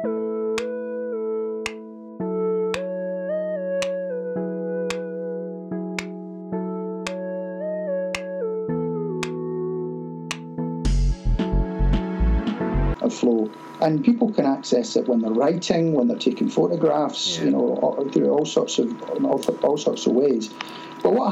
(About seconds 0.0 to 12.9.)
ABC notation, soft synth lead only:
X:1
M:4/4
L:1/16
Q:1/4=111
K:F#m
V:1 name="Soft synth lead"
A4 B4 A6 z2 | A4 c4 ^d2 c4 B B- | B12- B2 z2 | A4 c4 ^d2 c2 c2 A2 |
A2 G F8- F3 z2 | z16 |]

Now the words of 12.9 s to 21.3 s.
of flow, and people can access it when they're writing, when they're taking photographs, Yeah. you know, all, through all sorts of all, all sorts of ways. But what